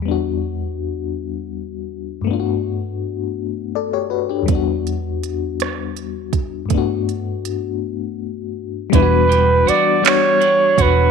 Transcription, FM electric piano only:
X:1
M:6/8
L:1/16
Q:3/8=54
K:Edor
V:1 name="FM electric piano"
z12 | z8 [Ad] [Gc] [FB] [DG]- | [DG] z8 z3 | z12 |
z12 |]
V:2 name="FM electric piano"
[E,,G,B,DF]12 | [G,,A,B,D=F^F]12 | [E,,G,B,DF]12 | [G,,A,B,DF]12 |
[G,B,DEF]4 z2 [G,B,DF]4 z2 |]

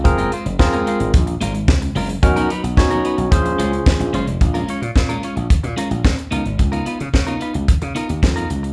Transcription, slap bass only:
X:1
M:4/4
L:1/16
Q:1/4=110
K:Dbmix
V:1 name="Slap bass" clef=bass
G,,,2 z G,,, G,,2 z A,,, B,,,2 A,,,2 D,,2 G,,,2 | =B,,,2 z B,,, =B,,2 z B,,, _B,,,2 D,,2 z B,,, G,,, F,,, | B,,,2 z B,, B,,2 z B,,, z B,, z B,,, B,, z D,, A,,, | D,,2 z D, D,2 z D,, z D, z E,, F,,2 D,,2 |]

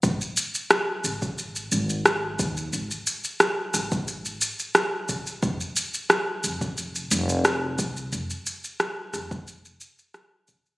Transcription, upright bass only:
X:1
M:4/4
L:1/8
Q:1/4=89
K:Ab
V:1 name="Upright bass" clef=bass
A,,, z2 A,,,2 A,,,2 E,, | A,,, z2 A,,,2 z3 | F,,, z2 F,,,2 F,,,2 C,, | F,,, z2 F,,,2 z3 |]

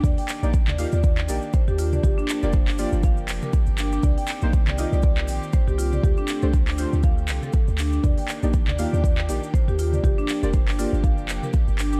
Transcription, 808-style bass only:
X:1
M:4/4
L:1/16
Q:"Swing 16ths" 1/4=120
K:Gm
V:1 name="808-style bass" clef=bass
E,, z2 B,,,2 E,, z E,,3 B,,, z2 E,,3 | G,,, z2 F,,,2 G,,, z G,,,3 F,,, z2 G,,,3 | C,, z2 B,,,2 C,, z C,,3 B,,, z2 C,,3 | D,, z2 C,,2 D,, z D,,3 C,, z2 D,,3 |
E,, z2 B,,,2 E,, z E,,3 B,,, z2 E,,3 | G,,, z2 F,,,2 G,,, z G,,,3 F,,, z2 G,,,3 |]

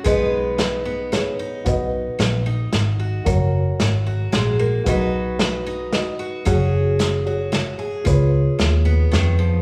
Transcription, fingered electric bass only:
X:1
M:3/4
L:1/8
Q:1/4=112
K:B
V:1 name="Fingered electric bass" clef=bass
B,,,6 | B,,,2 A,,,2 G,,,2 | F,,,2 G,,,2 A,,,2 | B,,,6 |
F,,,6 | C,,2 D,,2 ^E,,2 |]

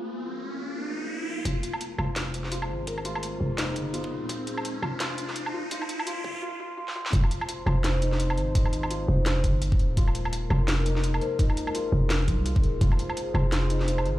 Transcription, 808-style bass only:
X:1
M:4/4
L:1/8
Q:"Swing 16ths" 1/4=169
K:Fm
V:1 name="808-style bass" clef=bass
z8 | F,,, z2 F,,,4 A,,,- | A,,,3 F,,,2 G,,,2 E,,,- | E,,,3 F,,,4 z |
z3 F,,, z4 | F,,, z2 F,,,4 A,,,- | A,,,3 F,,,2 G,,,2 E,,,- | E,,,3 F,,,4 z |
z3 F,,,2 C,,2 E,,, | F,,, z2 F,,,4 A,,, |]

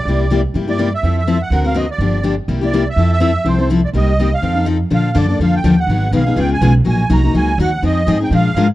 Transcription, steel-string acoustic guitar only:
X:1
M:4/4
L:1/8
Q:"Swing" 1/4=247
K:F
V:1 name="Steel-string acoustic guitar"
[C,G,B,EG] z [C,G,B,EG] z [C,G,B,EG] [B,EG] [C,G,B,EG] z | [F,CEA] z [F,CEA] z [D,^A,C^F^A] [CFA] [D,A,CFA] z | [D,F,B,DG] z [D,F,B,DG] z [C,G,B,EG] [B,EG] [C,G,B,EG] z | [F,CEA] z [F,CEA] z [F,CEA] [CEA] [F,CEA] z |
[C,G,B,_EG] z [C,G,B,EG] z [F,CEA] [CEA] [F,CEA] z | [K:Fmix] [D,F,B,DA] z [D,F,B,DA] [B,DA] [D,F,B,DA] z [D,F,B,DA] z | [E,_G,_CE_A] z [E,G,CEA] [CEA] [_D,_A,CFA] z [D,A,CFA] z | [_G,B,E_G] z [G,B,EG] [B,EG] [G,B,EG] z [G,B,EG] z |
[F,CE_A] z [F,CEA] [CEA] [F,_A,DFB] z [F,A,DFB] z |]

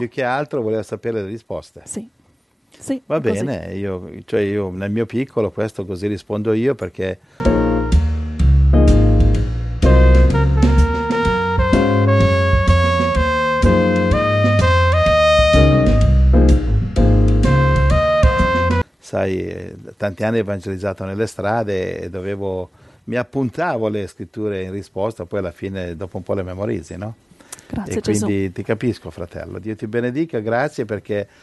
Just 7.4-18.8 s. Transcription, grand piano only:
X:1
M:4/4
L:1/8
Q:"Swing" 1/4=126
K:Ebdor
V:1 name="Grand piano"
[F,B,EAd] z4 [F,B,EAe]3 | z2 [G,CFBe]3 z3 | z2 [A,DGdf]3 z3 | z2 [F,B,EAc]3 z3 |
z2 [E,A,DGB] z2 [F,B,EAc] z2 | [F,B,EAc]3 z4 z |]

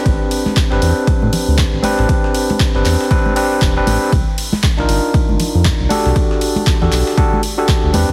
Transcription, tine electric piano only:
X:1
M:4/4
L:1/16
Q:"Swing 16ths" 1/4=118
K:Am
V:1 name="Tine electric piano"
[CDGB]4- [CDGB] [CDGB]8- [CDGB] [CDGB]2- | [CDGB]4- [CDGB] [CDGB]3 [CDGB]2 [CDGB]3 [CDGB]3 | z4 z [D_EF_B]8- [DEFB] [D^FGA]2- | [D^FGA]4- [DFGA] [DFGA]3 [DFGA]2 z [DFGA]3 [CDGB]2 |]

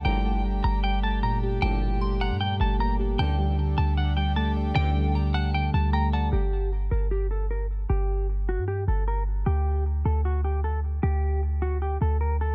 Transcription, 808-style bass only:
X:1
M:4/4
L:1/16
Q:1/4=153
K:Dphr
V:1 name="808-style bass" clef=bass
G,,,6 G,,,8- G,,,2 | G,,,6- G,,, G,,3 G,,,6 | D,,6 D,,8- D,,2 | D,,8- D,,2 D,,6 |
G,,,6 G,,,8- G,,,2 | G,,,6- G,,, G,,3 G,,,6 | D,,6 D,,8- D,,2 | D,,8- D,,2 D,,6 |]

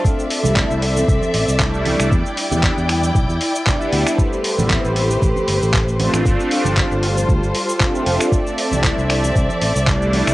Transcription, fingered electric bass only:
X:1
M:4/4
L:1/16
Q:"Swing 16ths" 1/4=116
K:C
V:1 name="Fingered electric bass" clef=bass
z3 C,, z C,,3 C,, z A,,, C,,4 C,, | E,, z2 E,, z E,,3 B,,, E,, z4 D,, z | z3 A,,, z A,,,3 A,,, z G,,, A,,,4 A,,, | G,,, z2 G,,, z G,,,3 D,, G,,, z4 F,,, z |
z3 C,, z C,,3 C,, z A,,, C,,4 C,, |]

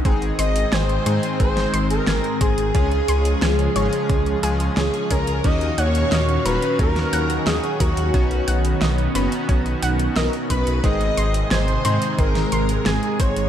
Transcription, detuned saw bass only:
X:1
M:4/4
L:1/16
Q:1/4=89
K:Abdor
V:1 name="Detuned saw bass" clef=bass
A,,,2 A,,,2 A,,,2 A,, z A,,,2 A,,,2 A,,, z A,,, A,,, | D,,2 D,,2 D,,2 A,,, z D,,2 D,,2 D,, z D,, D,, | E,,2 E,,2 E,,2 E,,, z E,,2 E,,2 E,, z E,, E,, | =B,,,2 B,,,2 B,,,2 ^F,,, z B,,,2 B,,,2 B,,, z B,,, B,,, |
A,,,2 A,,,2 A,,,2 A,, z A,,,2 A,,,2 A,,, z A,,, A,,, |]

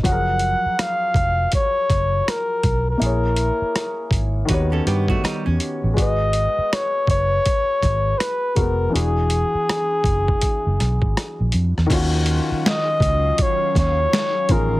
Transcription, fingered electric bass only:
X:1
M:4/4
L:1/16
Q:"Swing 16ths" 1/4=81
K:Ebm
V:1 name="Fingered electric bass" clef=bass
G,,,3 z3 F,,,2 z2 G,,,2 z2 C,,2 | B,,,3 z3 A,,,2 E,,2 =G,,2 z _F,, z =A,,, | A,,,3 z3 G,,,2 z2 A,,,2 z2 F,,,2 | =E,,,3 z3 ^F,,,2 z F,,, =B,,, ^G,,, z _B,,, =F,, =E,, |
E,,3 z3 D,,2 z2 E,,2 z2 =A,,,2 |]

